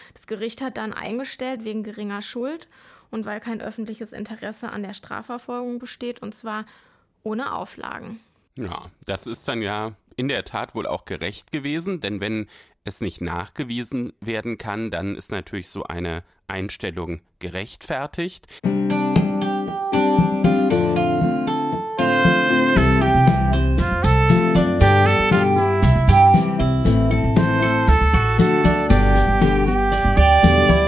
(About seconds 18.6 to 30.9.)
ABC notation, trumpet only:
X:1
M:4/4
L:1/8
Q:1/4=117
K:C
V:1 name="Trumpet"
z8 | z4 z c3 | A G2 z F A2 z | G A F E3 z2 |
z2 c2 A2 A2 | G3 G2 d3 |]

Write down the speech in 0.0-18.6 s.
Das Gericht hat dann eingestellt wegen geringer Schuld und weil kein öffentliches Interesse an der Strafverfolgung besteht, und zwar ohne Auflagen. Ja, das ist dann ja in der Tat wohl auch gerecht gewesen, denn wenn es nicht nachgewiesen werden kann, dann ist natürlich so eine Einstellung gerechtfertigt.